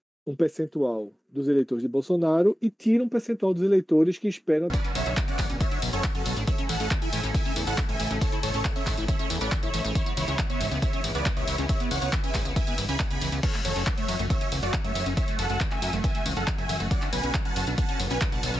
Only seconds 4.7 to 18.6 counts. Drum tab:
CC |----------------|----------------|----------------|----------------|
RD |--x---x---x---x-|--x---x---x---x-|--x---x---x---x-|--x---x---x---x-|
HH |xxoxxxoxxxoxxxox|xxoxxxoxxxoxxxox|xxoxxxoxxxoxxxox|xxoxxxoxxxoxxxox|
TB |xxxxxxxxxxxxxxxx|xxxxxxxxxxxxxxxx|xxxxxxxxxxxxxxxx|xxxxxxxxxxxxxxxx|
CP |----x-x-----x---|----x-------x---|----x-x-----x---|----x-------x---|
BD |o---o-o-o---o---|o---o---o---o---|o---o-o-o---o---|o---o---o---o---|

CC |----------------|x---------------|----------------|----------------|
RD |--x---x---x---x-|--x---x---x---x-|--x---x---x---x-|--x---x---x---x-|
HH |xxoxxxoxxxoxxxox|xxoxxxoxxxoxxxox|xxoxxxoxxxoxxxox|xxoxxxoxxxoxxxox|
TB |xxxxxxxxxxxxxxxx|xxxxxxxxxxxxxxxx|xxxxxxxxxxxxxxxx|xxxxxxxxxxxxxxxx|
CP |----x-x-----x---|-x--x-------x---|----xx------x---|-x--x-------x---|
BD |o---o-o-o---o---|o---o---o---o---|o---o---o---o---|o---o---o---o---|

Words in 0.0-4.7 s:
um percentual dos eleitores de Bolsonaro e tira um percentual dos eleitores que esperam a